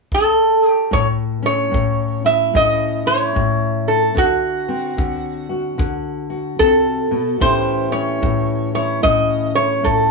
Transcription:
0.12 resonator guitar played with a steel bar A4, kick
0.69 resonator guitar played with a steel bar G4
0.91 steel-string acoustic guitar A2, resonator guitar played with a steel bar C#5, kick
1.42 steel-string acoustic guitar C#4, resonator guitar played with a steel bar C#5
1.71 steel-string acoustic guitar A2, kick
2.25 steel-string acoustic guitar E4, resonator guitar played with a steel bar E5
2.54 steel-string acoustic guitar A2 C#4, resonator guitar played with a steel bar D#5, kick
3.06 steel-string acoustic guitar E4, resonator guitar played with a steel bar C#5
3.35 steel-string acoustic guitar A2, kick
3.88 resonator guitar played with a steel bar A4
4.15 steel-string acoustic guitar D3, resonator guitar played with a steel bar F#4, kick
4.69 steel-string acoustic guitar C4
4.97 steel-string acoustic guitar D3, kick
5.49 steel-string acoustic guitar F#4
5.78 steel-string acoustic guitar D3, kick
6.30 steel-string acoustic guitar F#4
6.59 steel-string acoustic guitar C3, resonator guitar played with a steel bar A4, kick
7.11 steel-string acoustic guitar B2
7.40 steel-string acoustic guitar A2 E3 C#4 E4 G4, resonator guitar played with a steel bar C5, kick
7.92 steel-string acoustic guitar C#4, resonator guitar played with a steel bar C#5
8.22 steel-string acoustic guitar A2, kick
8.74 steel-string acoustic guitar E4, resonator guitar played with a steel bar C#5
9.03 steel-string acoustic guitar A2 C#4, resonator guitar played with a steel bar D#5, kick
9.55 steel-string acoustic guitar E4, resonator guitar played with a steel bar C#5
9.83 steel-string acoustic guitar A2, resonator guitar played with a steel bar A4, kick

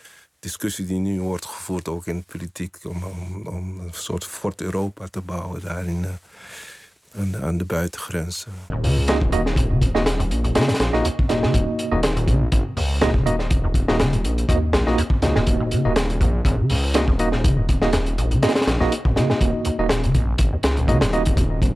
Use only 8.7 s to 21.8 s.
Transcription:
8.72 acid bass D#1
8.83 detuned saw bass C#2, acid bass C#3, open hi-hat
8.96 acid bass F#2
9.08 tine electric piano A#3 D#4 F#4 D#5, snare, closed hi-hat
9.21 detuned saw bass D#1, kick
9.32 acid bass D#2, tine electric piano A#3 D#4 F#4 D#5, closed hi-hat
9.46 snare
9.56 acid bass D#1, kick, closed hi-hat
9.70 acid bass C#3
9.81 acid bass F#2, kick, closed hi-hat
9.95 detuned saw bass D#1, tine electric piano A#3 D#4 F#4 D#5, snare
10.06 snare, closed hi-hat
10.19 acid bass D#2, closed hi-hat
10.31 detuned saw bass A#1, closed hi-hat
10.44 acid bass D#1, closed hi-hat
10.55 acid bass C#3, tine electric piano A#3 D#4 F#4 D#5, snare, closed hi-hat
10.61 snare, closed hi-hat
10.68 acid bass F#2, snare, closed hi-hat
10.74 snare, closed hi-hat
10.80 detuned saw bass A#1, snare, closed hi-hat
10.93 detuned saw bass A#1, tine electric piano A#3 D#4 F#4 D#5, snare
11.05 acid bass D#2, closed hi-hat
11.19 kick
11.29 acid bass D#1, tine electric piano A#3 D#4 F#4 D#5, snare, closed hi-hat
11.43 acid bass C#3, snare
11.54 detuned saw bass D#1, acid bass F#2, kick, closed hi-hat
11.79 closed hi-hat
11.92 detuned saw bass D#1, acid bass D#2, tine electric piano A#3 D#4 F#4 D#5
12.03 snare, closed hi-hat
12.16 acid bass D#1, closed hi-hat
12.27 detuned saw bass A#1, acid bass C#3, kick, closed hi-hat
12.41 acid bass F#2
12.52 detuned saw bass G#1, kick, closed hi-hat
12.77 detuned saw bass C#2, acid bass D#2, open hi-hat
13.01 acid bass D#1, tine electric piano A#3 D#4 F#4 D#5, snare, closed hi-hat
13.14 detuned saw bass D#1, acid bass C#3, kick
13.26 acid bass F#2, tine electric piano A#3 D#4 F#4 D#5, closed hi-hat
13.39 snare
13.51 kick, closed hi-hat
13.64 acid bass D#2
13.74 kick, closed hi-hat
13.88 detuned saw bass D#1, acid bass D#1, tine electric piano A#3 D#4 F#4 D#5, snare
13.99 acid bass C#3, snare, closed hi-hat
14.13 acid bass F#2, closed hi-hat
14.24 detuned saw bass A#1, closed hi-hat
14.38 closed hi-hat
14.49 acid bass D#2, tine electric piano A#3 D#4 F#4 D#5, kick, closed hi-hat
14.73 detuned saw bass A#1, acid bass C#2, snare, closed hi-hat
14.87 detuned saw bass A#1, tine electric piano A#3 D#4 F#4 D#5, snare
14.98 acid bass D#2, closed hi-hat
15.10 kick
15.22 detuned saw bass C#2, acid bass D#2, tine electric piano A#3 D#4 F#4 D#5, snare, closed hi-hat
15.36 detuned saw bass D#1, acid bass G#2, snare
15.47 detuned saw bass D#1, kick, closed hi-hat
15.60 acid bass D#1
15.71 acid bass C#3, closed hi-hat
15.85 detuned saw bass D#1, acid bass F#2, tine electric piano A#3 D#4 F#4 D#5
15.96 snare, closed hi-hat
16.10 closed hi-hat
16.21 detuned saw bass A#1, acid bass D#2, kick, closed hi-hat
16.45 acid bass D#1, detuned saw bass G#1, kick, closed hi-hat
16.59 acid bass C#3
16.70 detuned saw bass C#2, acid bass F#2, open hi-hat
16.94 tine electric piano A#3 D#4 F#4 D#5, snare, closed hi-hat
17.08 detuned saw bass D#1, acid bass D#2, kick
17.19 tine electric piano A#3 D#4 F#4 D#5, closed hi-hat
17.32 acid bass D#1, snare
17.44 acid bass C#3, kick, closed hi-hat
17.57 acid bass F#2
17.69 kick, closed hi-hat
17.82 detuned saw bass D#1, tine electric piano A#3 D#4 F#4 D#5, snare
17.93 acid bass D#2, snare, closed hi-hat
18.06 closed hi-hat
18.18 acid bass D#1, detuned saw bass A#1, closed hi-hat
18.31 acid bass C#3, closed hi-hat
18.42 acid bass F#2, tine electric piano A#3 D#4 F#4 D#5, snare, closed hi-hat
18.49 snare, closed hi-hat
18.55 snare, closed hi-hat
18.61 snare, closed hi-hat
18.67 detuned saw bass A#1, snare, closed hi-hat
18.80 detuned saw bass A#1, acid bass D#2, tine electric piano A#3 D#4 F#4 D#5, snare
18.92 closed hi-hat
19.05 acid bass D#1, kick
19.16 acid bass C#3, tine electric piano A#3 D#4 F#4 D#5, snare, closed hi-hat
19.30 acid bass F#2, snare
19.41 detuned saw bass D#1, kick, closed hi-hat
19.65 acid bass D#2, closed hi-hat
19.79 detuned saw bass D#1, tine electric piano A#3 D#4 F#4 D#5
19.89 acid bass D#1, snare, closed hi-hat
20.04 acid bass C#3, closed hi-hat
20.14 detuned saw bass A#1, acid bass F#2, kick, closed hi-hat
20.38 detuned saw bass G#1, kick, closed hi-hat
20.53 acid bass D#2
20.63 detuned saw bass C#2, snare, closed hi-hat
20.77 acid bass D#1, closed hi-hat
20.88 acid bass C#3, tine electric piano A#3 D#4 F#4 D#5, kick, closed hi-hat
21.01 detuned saw bass D#1, acid bass F#2, snare, closed hi-hat
21.13 tine electric piano A#3 D#4 F#4 D#5, closed hi-hat
21.25 kick, closed hi-hat
21.37 acid bass D#2, kick, closed hi-hat
21.62 acid bass D#1, kick, closed hi-hat

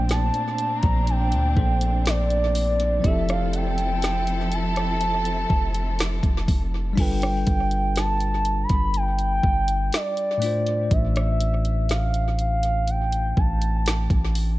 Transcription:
Already playing: 808-style bass A#1, tine electric piano A#2 A3 A#3 D4 C5, string section A#2 C4 D4, soft synth lead G5
0.09 soft synth lead A5, snare, closed hi-hat
0.34 closed hi-hat
0.58 closed hi-hat
0.77 soft synth lead A#5
0.83 808-style bass A#1, kick, closed hi-hat
1.07 soft synth lead G5, closed hi-hat
1.32 808-style bass D2, closed hi-hat
1.54 808-style bass A#1, tine electric piano A#2 A#3 D4 A4, kick
1.58 tine electric piano C5
1.81 closed hi-hat
2.06 soft synth lead D5, snare, closed hi-hat
2.30 closed hi-hat
2.55 closed hi-hat, open hi-hat
2.80 closed hi-hat
3.00 tine electric piano F3 C4
3.04 808-style bass F1, string section F3 C4 E4 A4, tine electric piano E4 G4, soft synth lead E5, kick, closed hi-hat
3.08 tine electric piano A4
3.29 soft synth lead F5, cross-stick, closed hi-hat
3.53 soft synth lead G5, closed hi-hat
3.78 closed hi-hat
4.02 snare, closed hi-hat
4.27 closed hi-hat
4.52 soft synth lead A5, closed hi-hat
4.76 cross-stick, closed hi-hat
5.01 closed hi-hat
5.25 closed hi-hat
5.50 808-style bass F1, kick
5.75 closed hi-hat
5.99 snare, closed hi-hat
6.23 808-style bass F1, kick, closed hi-hat
6.48 808-style bass F1, kick, open hi-hat
6.93 tine electric piano G3 D4
6.97 808-style bass G1, tine electric piano F4 A4, soft synth lead G5, kick, closed hi-hat, crash
7.02 tine electric piano B4
7.22 cross-stick, closed hi-hat
7.47 808-style bass G1, kick, closed hi-hat
7.71 closed hi-hat
7.96 soft synth lead A5, snare, closed hi-hat
8.20 closed hi-hat
8.45 closed hi-hat
8.63 soft synth lead B5
8.69 808-style bass G1, kick, closed hi-hat
8.94 soft synth lead G5, closed hi-hat
9.19 closed hi-hat
9.43 808-style bass G1, kick
9.68 closed hi-hat
9.93 soft synth lead D5, snare, closed hi-hat
10.17 closed hi-hat
10.38 tine electric piano A2 A3
10.42 tine electric piano D4 F4, closed hi-hat, open hi-hat
10.46 tine electric piano C5
10.67 closed hi-hat
10.91 808-style bass A1, soft synth lead E5, kick, closed hi-hat
11.16 cross-stick, closed hi-hat
11.40 closed hi-hat
11.65 closed hi-hat
11.89 soft synth lead F5, snare, closed hi-hat
12.14 closed hi-hat
12.39 soft synth lead F5, closed hi-hat
12.63 closed hi-hat
12.88 soft synth lead G5, closed hi-hat
13.12 closed hi-hat
13.37 808-style bass A1, soft synth lead A5, kick
13.62 closed hi-hat
13.86 snare, closed hi-hat
14.10 808-style bass A1, kick, closed hi-hat
14.35 closed hi-hat, open hi-hat

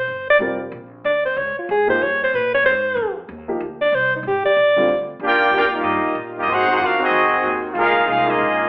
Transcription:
0.00 alto saxophone C5
0.08 upright bass G1
0.30 alto saxophone D5
0.39 upright bass F1, grand piano G3 C4 F4 A#4
0.72 upright bass A#1
1.04 upright bass D2, alto saxophone D5
1.25 alto saxophone C5
1.36 upright bass C#2, alto saxophone C#5
1.57 alto saxophone F4, muted upright bass stroke
1.69 upright bass G#2, alto saxophone G#4
1.87 grand piano F3 A#3 D#4 G4, alto saxophone C5
2.01 upright bass G2, alto saxophone C#5
2.23 alto saxophone C5
2.34 upright bass A#2, alto saxophone B4
2.54 alto saxophone C#5
2.64 upright bass G#2, alto saxophone C5
2.96 upright bass F2
3.29 upright bass D#2
3.48 grand piano F3 A#3 D#4 G4
3.60 upright bass D2
3.81 alto saxophone D5
3.92 upright bass C2, alto saxophone C5
4.16 alto saxophone D#4
4.23 upright bass G#1
4.27 alto saxophone G4
4.45 alto saxophone D5, muted upright bass stroke
4.56 upright bass A#1
4.76 grand piano D3 G3 C4 F4
4.88 upright bass D2
5.19 upright bass D#2, saxophone section D#3 G3 A#3 F4, trombone section A#3 D4 G4
5.25 trumpet section F4 A#4 D5 G5
5.51 upright bass F2, trombone section A#3 D4 G4
5.58 trumpet section F4 A#4 D5 G5
5.74 trombone section G3 A#3 D#4, trumpet section F4
5.78 trumpet section A#3 G4 D#5
5.84 upright bass G2
6.05 muted upright bass stroke
6.15 upright bass A#2
6.38 trombone section G3 A#3 D#4, trumpet section A#3 F4 G4 D#5
6.47 upright bass G#2, saxophone section G#3 C4 F#4, trombone section C4 D#4 F#4, trumpet section G#4
6.51 trumpet section D#4 C5 F#5
6.68 trombone section C4 D#4 F#4, trumpet section D#4 G#4 C5 F#5
6.79 upright bass F#2, trumpet section D4 F#4 A#4 F5, trombone section F4
6.99 trombone section C4 D#4 F#4, trumpet section C4 F#4 G#4 D#5
7.11 upright bass F2
7.43 upright bass D#2
7.74 upright bass C#2, trombone section G#3 A#3 F4, saxophone section A#3 C#4 F4, trumpet section A#4 F5
7.78 trumpet section D#4 G#4
8.06 upright bass C2, trombone section G#3 A#3 F4, trumpet section D#4 G#4 A#4 F5
8.27 trombone section G#3 A#3 D#4, trumpet section A#3 F4 G#4 D#5
8.39 upright bass A#1

